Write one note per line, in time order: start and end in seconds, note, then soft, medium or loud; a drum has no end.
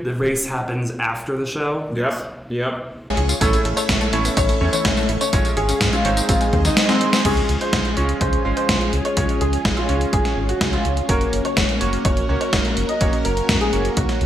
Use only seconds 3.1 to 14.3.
3.10 3.38 G#3 medium
3.10 3.38 C#4 medium
3.10 3.38 F4 medium
3.10 3.31 G#4 loud
3.10 3.39 G#4 medium
3.10 3.38 C#5 medium
3.10 6.25 C#5 medium
3.10 3.39 F5 medium
3.10 3.37 C#6 medium
3.17 3.34 C#2 medium
3.17 3.21 G#4 medium
3.17 closed hi-hat medium
3.29 3.36 F4 medium
3.29 closed hi-hat soft
3.29 tambourine medium
3.41 3.58 A1 loud
3.41 4.10 A3 medium
3.41 3.45 A3 medium
3.41 4.10 C#4 medium
3.41 4.10 E4 medium
3.41 3.67 A4 loud
3.41 5.31 A4 medium
3.41 4.10 C#5 loud
3.41 5.31 E5 medium
3.41 6.26 C#6 medium
3.41 kick loud
3.41 closed hi-hat medium
3.41 tambourine medium
3.53 3.60 A3 medium
3.53 closed hi-hat soft
3.53 tambourine soft
3.65 3.74 A1 loud
3.65 3.72 A4 medium
3.65 closed hi-hat medium
3.77 3.84 A3 loud
3.77 4.03 C#5 medium
3.77 closed hi-hat soft
3.77 tambourine medium
3.89 3.98 A1 loud
3.89 4.00 C#4 medium
3.89 kick loud
3.89 snare loud
3.89 closed hi-hat medium
3.89 tambourine medium
4.01 4.05 A3 loud
4.01 closed hi-hat soft
4.01 tambourine soft
4.13 4.30 A1 medium
4.13 4.58 A3 loud
4.13 4.58 C#4 medium
4.13 4.58 E4 medium
4.13 4.24 A4 medium
4.13 4.58 C#5 loud
4.13 closed hi-hat medium
4.25 4.32 B3 medium
4.25 closed hi-hat soft
4.25 tambourine medium
4.37 4.54 A1 loud
4.37 4.41 D#4 medium
4.37 4.63 C#5 medium
4.37 kick loud
4.37 closed hi-hat medium
4.37 tambourine medium
4.49 4.56 A3 medium
4.49 closed hi-hat soft
4.49 tambourine soft
4.61 4.70 E2 medium
4.61 5.30 A3 medium
4.61 5.30 C#4 medium
4.61 4.68 C#4 medium
4.61 5.30 E4 medium
4.61 5.30 C#5 loud
4.73 4.84 E3 loud
4.73 5.08 C#5 medium
4.73 closed hi-hat soft
4.73 tambourine medium
4.85 4.94 A1 medium
4.85 4.96 C#4 medium
4.85 kick loud
4.85 snare loud
4.85 closed hi-hat medium
4.85 tambourine medium
4.97 5.01 A3 loud
4.97 closed hi-hat soft
4.97 tambourine soft
5.09 5.17 A1 medium
5.09 5.13 E4 medium
5.09 closed hi-hat medium
5.21 5.28 C#4 medium
5.21 5.47 C#5 medium
5.21 closed hi-hat soft
5.21 tambourine medium
5.33 5.42 G#1 medium
5.33 6.02 G#3 medium
5.33 6.02 C#4 medium
5.33 5.37 C#4 medium
5.33 6.02 F4 medium
5.33 7.23 G#4 medium
5.33 6.02 C#5 loud
5.33 6.28 F5 medium
5.33 kick loud
5.33 closed hi-hat medium
5.33 tambourine medium
5.45 5.52 C#4 medium
5.45 closed hi-hat soft
5.45 tambourine soft
5.57 5.74 G#1 medium
5.57 5.83 G#4 loud
5.57 5.64 C#5 medium
5.57 closed hi-hat medium
5.69 5.76 C#4 loud
5.69 closed hi-hat soft
5.69 tambourine medium
5.81 5.90 G#2 loud
5.81 5.92 F4 medium
5.81 kick loud
5.81 snare loud
5.81 closed hi-hat medium
5.81 tambourine medium
5.93 5.97 C#4 loud
5.93 6.19 F4 loud
5.93 closed hi-hat soft
5.93 tambourine soft
6.05 6.22 G#1 medium
6.05 6.87 G#3 medium
6.05 6.87 C4 medium
6.05 6.87 D#4 medium
6.05 6.87 C5 medium
6.05 6.16 C#5 medium
6.05 closed hi-hat medium
6.17 6.24 D#4 medium
6.17 closed hi-hat soft
6.17 tambourine medium
6.29 6.37 G#1 medium
6.29 6.33 C4 medium
6.29 6.55 F4 medium
6.29 7.24 C5 medium
6.29 7.24 D#5 medium
6.29 7.24 C6 medium
6.29 kick loud
6.29 closed hi-hat loud
6.29 tambourine medium
6.41 6.48 G#3 medium
6.41 closed hi-hat soft
6.41 tambourine soft
6.53 6.70 D#2 loud
6.53 6.60 C4 medium
6.53 kick medium
6.53 closed hi-hat soft
6.65 6.76 D#3 loud
6.65 6.82 D#4 medium
6.65 snare soft
6.65 closed hi-hat soft
6.65 tambourine medium
6.77 6.88 C4 medium
6.77 snare loud
6.77 closed hi-hat medium
6.77 tambourine medium
6.89 7.22 G#3 medium
6.89 6.93 G#3 loud
6.89 7.22 C4 medium
6.89 7.15 C4 loud
6.89 7.22 D#4 medium
6.89 7.22 C5 medium
6.89 snare medium
6.89 closed hi-hat soft
6.89 tambourine soft
7.01 7.05 D#4 medium
7.01 closed hi-hat medium
7.13 7.20 C4 medium
7.13 snare loud
7.13 closed hi-hat soft
7.13 tambourine medium
7.25 7.42 C#2 loud
7.25 7.94 G#3 medium
7.25 7.94 C#4 medium
7.25 14.25 C#4 medium
7.25 7.94 F4 medium
7.25 11.05 F4 medium
7.25 11.05 G#4 medium
7.25 7.51 G#4 medium
7.25 7.94 C#5 medium
7.25 kick loud
7.25 closed hi-hat medium
7.25 crash medium
7.37 closed hi-hat soft
7.49 7.57 C#2 medium
7.49 closed hi-hat medium
7.61 7.87 C5 medium
7.61 closed hi-hat soft
7.73 7.81 C#2 loud
7.73 kick loud
7.73 snare loud
7.73 closed hi-hat medium
7.85 closed hi-hat soft
7.97 8.14 C#2 medium
7.97 8.42 G#3 medium
7.97 8.42 C#4 medium
7.97 8.42 F4 medium
7.97 8.42 C#5 loud
7.97 closed hi-hat medium
8.09 closed hi-hat soft
8.21 8.38 C#2 medium
8.21 8.47 C5 medium
8.21 kick loud
8.21 closed hi-hat medium
8.33 closed hi-hat soft
8.45 8.54 G#1 medium
8.45 9.14 G#3 medium
8.45 9.14 C#4 medium
8.45 9.14 F4 medium
8.45 9.14 F5 medium
8.57 8.92 C5 medium
8.57 closed hi-hat soft
8.69 8.78 C#2 medium
8.69 kick loud
8.69 snare loud
8.69 closed hi-hat medium
8.81 closed hi-hat soft
8.93 9.02 C#2 medium
8.93 closed hi-hat medium
9.05 9.31 C#5 medium
9.05 closed hi-hat soft
9.17 9.26 C#2 medium
9.17 9.86 G#3 medium
9.17 9.86 C#4 medium
9.17 9.86 F4 medium
9.17 9.86 C#5 medium
9.17 kick loud
9.17 closed hi-hat medium
9.29 closed hi-hat soft
9.41 9.58 C#2 medium
9.41 9.67 G#4 medium
9.41 closed hi-hat medium
9.53 closed hi-hat soft
9.65 9.74 G#1 loud
9.65 kick loud
9.65 snare loud
9.65 closed hi-hat medium
9.77 10.03 F4 medium
9.77 closed hi-hat soft
9.89 10.06 C#2 medium
9.89 11.06 G#3 medium
9.89 11.06 C#4 medium
9.89 11.06 F4 medium
9.89 11.06 C#5 medium
9.89 closed hi-hat medium
10.01 closed hi-hat soft
10.13 10.21 G#1 medium
10.13 10.39 G#4 medium
10.13 kick loud
10.13 closed hi-hat medium
10.25 snare soft
10.25 closed hi-hat soft
10.37 10.54 G#1 loud
10.49 10.66 F#4 medium
10.49 closed hi-hat soft
10.61 10.78 C#2 medium
10.61 kick loud
10.61 snare loud
10.61 closed hi-hat medium
10.73 10.99 F4 loud
10.73 closed hi-hat soft
10.85 11.02 C#2 medium
10.85 closed hi-hat medium
10.97 closed hi-hat soft
11.09 11.26 F#1 loud
11.09 11.78 A#3 medium
11.09 11.78 C#4 medium
11.09 11.78 F#4 medium
11.09 14.25 F#4 medium
11.09 11.35 A#4 loud
11.09 14.25 A#4 medium
11.09 11.78 C#5 loud
11.09 kick loud
11.09 closed hi-hat medium
11.21 closed hi-hat soft
11.33 11.41 F#1 medium
11.33 closed hi-hat medium
11.45 11.71 C#5 medium
11.45 closed hi-hat soft
11.57 11.65 F#1 loud
11.57 kick loud
11.57 snare loud
11.57 closed hi-hat medium
11.69 closed hi-hat soft
11.81 11.98 F#1 medium
11.81 12.26 A#3 medium
11.81 12.26 C#4 medium
11.81 12.26 F#4 medium
11.81 12.26 C#5 loud
11.81 closed hi-hat medium
11.93 closed hi-hat soft
12.05 12.22 F#1 medium
12.05 12.31 C#5 medium
12.05 kick loud
12.05 closed hi-hat medium
12.17 closed hi-hat soft
12.29 12.38 C#2 medium
12.29 12.98 A#3 medium
12.29 12.98 C#4 medium
12.29 12.98 F#4 medium
12.29 12.98 C#5 medium
12.41 12.76 C#5 medium
12.41 closed hi-hat soft
12.53 12.62 F#1 medium
12.53 kick loud
12.53 snare loud
12.53 closed hi-hat medium
12.65 closed hi-hat soft
12.77 12.86 F#1 medium
12.77 closed hi-hat medium
12.89 13.15 D#5 medium
12.89 closed hi-hat soft
13.01 13.10 F#1 medium
13.01 13.70 A#3 medium
13.01 13.70 C#4 medium
13.01 13.70 F#4 medium
13.01 13.70 C#5 medium
13.01 kick loud
13.01 closed hi-hat medium
13.13 closed hi-hat soft
13.25 13.42 F#1 medium
13.25 13.51 A#4 medium
13.25 closed hi-hat medium
13.37 closed hi-hat soft
13.49 13.58 F#2 medium
13.49 kick loud
13.49 snare loud
13.49 closed hi-hat medium
13.61 13.87 G#4 medium
13.61 closed hi-hat soft
13.73 13.90 F#1 medium
13.73 14.25 A#3 medium
13.73 14.25 C#4 medium
13.73 14.25 F#4 medium
13.73 14.25 C#5 medium
13.73 closed hi-hat medium
13.85 closed hi-hat soft
13.97 14.06 C#2 medium
13.97 14.23 F#4 medium
13.97 kick loud
13.97 closed hi-hat medium
14.09 snare soft
14.09 closed hi-hat soft
14.21 14.25 C#2 loud
14.21 closed hi-hat soft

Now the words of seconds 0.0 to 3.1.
The race happens after the show. Yep. Yep.